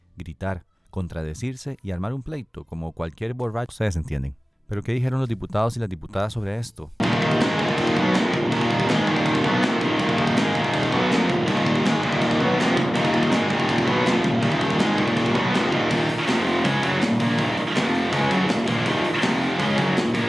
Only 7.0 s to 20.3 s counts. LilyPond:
<<
  \new Staff \with { instrumentName = "Analog synth pad" } { \time 4/4 \key ees \minor \tempo 4 = 162 <ees' bes' f''>1~ | <ees' bes' f''>1~ | <ees' bes' f''>1~ | <ees' bes' f''>1~ |
<ees' bes' f''>1~ | <ees' bes' f''>1 | r1 | r1 |
r1 | }
  \new Staff \with { instrumentName = "Distorted electric guitar" } { \clef bass \time 4/4 \key ees \minor <ees, bes, ees>4 <aes, ees aes>8 <ees, bes, ees>4 <ces ges ces'>8 <f, c f>8 <ees, bes,>8 | <ees, bes, ees>4 <aes, ees aes>8 <ees, bes, ees>4 <ces ges ces'>8 <f, c f>8 <ees, bes, ees>8 | <ees, bes, ees>4 <aes, ees aes>8 <ees, bes, ees>4 <ces ges ces'>8 <f, c f>8 <ees, bes,>8 | <ees, bes, ees>4 <aes, ees aes>8 <ees, bes, ees>4 <ces ges ces'>8 <f, c f>8 <ees, bes,>8 |
<ees, bes, ees>4 <aes, ees aes>8 <ees, bes, ees>4 <ces ges ces'>8 <f, c f>8 <ees, bes,>8 | <ees, bes, ees>4 <aes, ees aes>8 <ees, bes, ees>4 <ces ges ces'>8 <f, c f>8 <ees, bes, ees>8 | <ees, bes, ees>8 r8 <f, c f>4 <des aes des'>8 <ges, des ges>8 <ees, bes,>8 <bes, f bes>8 | <ees, bes, ees>8 r8 <f, c f>4 <des aes des'>8 <ges, des ges>8 <ees, bes,>8 <bes, f bes>8 |
<ees, bes, ees>8 r8 <f, c f>4 <des aes des'>8 <ges, des ges>8 <ees, bes,>8 <bes, f bes>8 | }
  \new Staff \with { instrumentName = "Distorted electric guitar" } { \clef bass \time 4/4 \key ees \minor <ees, bes, ees>4 <aes, ees aes>8 <ees, bes, ees>4 <ces ges ces'>8 <f, c f>8 <ees, bes,>8 | <ees, bes, ees>4 <aes, ees aes>8 <ees, bes, ees>4 <ces ges ces'>8 <f, c f>8 <ees, bes, ees>8 | <ees, bes, ees>4 <aes, ees aes>8 <ees, bes, ees>4 <ces ges ces'>8 <f, c f>8 <ees, bes,>8 | <ees, bes, ees>4 <aes, ees aes>8 <ees, bes, ees>4 <ces ges ces'>8 <f, c f>8 <ees, bes,>8 |
<ees, bes, ees>4 <aes, ees aes>8 <ees, bes, ees>4 <ces ges ces'>8 <f, c f>8 <ees, bes,>8 | <ees, bes, ees>4 <aes, ees aes>8 <ees, bes, ees>4 <ces ges ces'>8 <f, c f>8 <ees, bes, ees>8 | <ees, bes, ees>8 r8 <f, c f>4 <des aes des'>8 <ges, des ges>8 <ees, bes,>8 <bes, f bes>8 | <ees, bes, ees>8 r8 <f, c f>4 <des aes des'>8 <ges, des ges>8 <ees, bes,>8 <bes, f bes>8 |
<ees, bes, ees>8 r8 <f, c f>4 <des aes des'>8 <ges, des ges>8 <ees, bes,>8 <bes, f bes>8 | }
  \new Staff \with { instrumentName = "Distorted electric guitar" } { \clef bass \time 4/4 \key ees \minor <ees, bes, ees>4 <aes, ees aes>8 <ees, bes, ees>4 <ces ges ces'>8 <f, c f>8 <ees, bes,>8 | <ees, bes, ees>4 <aes, ees aes>8 <ees, bes, ees>4 <ces ges ces'>8 <f, c f>8 <ees, bes, ees>8 | <ees, bes, ees>4 <aes, ees aes>8 <ees, bes, ees>4 <ces ges ces'>8 <f, c f>8 <ees, bes,>8 | <ees, bes, ees>4 <aes, ees aes>8 <ees, bes, ees>4 <ces ges ces'>8 <f, c f>8 <ees, bes,>8 |
<ees, bes, ees>4 <aes, ees aes>8 <ees, bes, ees>4 <ces ges ces'>8 <f, c f>8 <ees, bes,>8 | <ees, bes, ees>4 <aes, ees aes>8 <ees, bes, ees>4 <ces ges ces'>8 <f, c f>8 <ees, bes, ees>8 | r1 | r1 |
r1 | }
  \new Staff \with { instrumentName = "Picked electric bass" } { \clef bass \time 4/4 \key ees \minor ees,,4 aes,,8 ees,,4 ces,8 f,,8 ees,,8 | ees,,4 aes,,8 ees,,4 ces,8 f,,8 ees,,8 | ees,,4 aes,,8 ees,,4 ces,8 f,,8 ees,,8 | ees,,4 aes,,8 ees,,4 ces,8 f,,8 ees,,8 |
ees,,4 aes,,8 ees,,4 ces,8 f,,8 ees,,8 | ees,,4 aes,,8 ees,,4 ces,8 f,,8 ees,,8 | ees,,8 r8 f,,4 des,8 ges,,8 ees,,8 bes,,8 | ees,,8 r8 f,,4 des,8 ges,,8 ees,,8 bes,,8 |
ees,,8 r8 f,,4 des,8 ges,,8 ees,,8 bes,,8 | }
  \new DrumStaff \with { instrumentName = "Drums" } \drummode { \time 4/4 <cymc bd>16 bd16 bd16 bd16 <cymc sn>8 bd16 bd16 <cymc bd>16 bd16 bd8 <cymc sn>8 bd8 | <cymc bd>16 bd16 bd16 bd16 <cymc sn>8 bd16 bd16 <cymc bd>16 bd16 bd8 <cymc sn>8 bd8 | <cymc bd>16 bd16 bd16 bd16 <cymc sn>8 bd16 bd16 <cymc bd>16 bd16 bd8 <cymc sn>8 bd8 | <cymc bd>16 bd16 bd16 bd16 <cymc sn>8 bd16 bd16 <cymc bd>16 bd16 bd8 <cymc sn>8 bd8 |
<cymc bd>16 bd16 bd16 bd16 <cymc sn>8 bd16 bd16 <cymc bd>16 bd16 bd8 <cymc sn>8 bd8 | <cymc bd>16 bd16 bd16 bd16 <cymc sn>8 bd16 bd16 <cymc bd>16 bd16 bd8 <cymc sn>8 bd8 | <cymc bd>8 hho8 <hho sn>8 hho8 <hho bd>8 <hho bd>8 <hho sn>8 <hho bd>8 | <hho bd>8 hho8 <hho sn>8 hho8 <hho bd>8 <hho bd>8 <hho sn>8 <hho bd>8 |
<hho bd>8 hho8 <hho sn>8 hho8 <hho bd>8 <hho bd>8 <hho sn>8 <hho bd>8 | }
>>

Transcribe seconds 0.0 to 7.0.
gritar, contradecirse y armar un pleito, como cualquier borracho. Ustedes entienden. Pero ¿qué dijeron los diputados y las diputadas sobre esto?